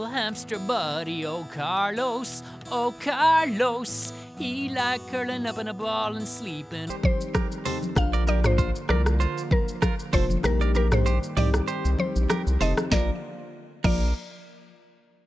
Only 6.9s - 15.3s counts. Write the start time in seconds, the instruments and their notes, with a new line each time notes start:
Already playing: analog synth pad D#3 G3 C4 G4, fm electric piano G3 C4 D#4 G4
6.90 shaker
7.03 synth pluck C5, kick, high conga
7.21 shaker
7.35 clean electric guitar G4 A#4, kick, cross-stick, high conga, shaker
7.52 shaker
7.65 fm electric piano G3 C4 D#4 G4, clean electric guitar A4 C5, open hi-hat, low conga, shaker
7.82 high conga, shaker
7.95 analog synth bass A#1, analog synth pad D3 F3 A#3 F4, fm electric piano F3 A#3 D4 F4, synth pluck F5, kick, cross-stick, low conga, shaker
8.13 clean electric guitar A#4 D5, shaker
8.27 clean electric guitar G4 A#4, synth pluck D5, high conga, shaker
8.44 fm electric piano F3 A#3 D4 F4, synth pluck C5, cross-stick, mid tom, shaker
8.58 clean electric guitar F4 C5, kick, shaker
8.75 shaker
8.89 analog synth bass C2, clean electric guitar A#4 D5, synth pluck A#4, cross-stick, high conga
9.06 cross-stick, shaker
9.20 clean electric guitar F4 C5, shaker
9.38 shaker
9.51 synth pluck A#4, kick, high conga
9.68 shaker
9.82 clean electric guitar F4 A#4, kick, cross-stick, high conga, shaker
9.99 shaker
10.13 analog synth bass F1, fm electric piano F3 A#3 D4 F4, clean electric guitar A4 C5, synth pluck C5, kick, open hi-hat, low conga, shaker
10.30 high conga, shaker
10.43 analog synth bass A#1, analog synth pad D#3 G3 G4, fm electric piano G3 A#3 D#4 G4, synth pluck A#4, cross-stick, low conga, shaker
10.61 clean electric guitar A#4 D5, shaker
10.75 clean electric guitar G4 A#4, synth pluck A#4, high conga, shaker
10.92 fm electric piano G3 A#3 D#4 G4, synth pluck C5, cross-stick, mid tom, shaker
11.06 clean electric guitar G4 C5, shaker
11.23 shaker
11.37 analog synth bass C2, fm electric piano G3 C4 D#4 G4, analog synth pad C4, clean electric guitar G4 D5, synth pluck D5, mid tom, open hi-hat, high conga, shaker
11.54 cross-stick, shaker
11.68 clean electric guitar G4 C5, shaker
11.85 analog synth bass C2, shaker
11.98 synth pluck C5, high conga
12.16 analog synth bass A#1, shaker
12.30 clean electric guitar G4 A#4, cross-stick, high conga, shaker
12.47 analog synth bass C2, shaker
12.60 analog synth bass F1, fm electric piano G3 C4 D#4 G4, clean electric guitar A4 C5, synth pluck D#5, open hi-hat, low conga, shaker
12.77 cross-stick, high conga, shaker
12.91 analog synth bass A#1, analog synth pad D3 F3 A#3 F4, fm electric piano F3 A#3 D4 F4, clean electric guitar A#4, synth pluck D5, kick, snare, high conga
13.84 analog synth bass A#1, fm electric piano F3 A#3 D4 F4, clean electric guitar A#4, synth pluck D5, kick, crash, high conga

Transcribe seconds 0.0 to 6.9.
hamster buddy. Oh Carlos, oh Carlos, he liked curling up in a ball and sleeping.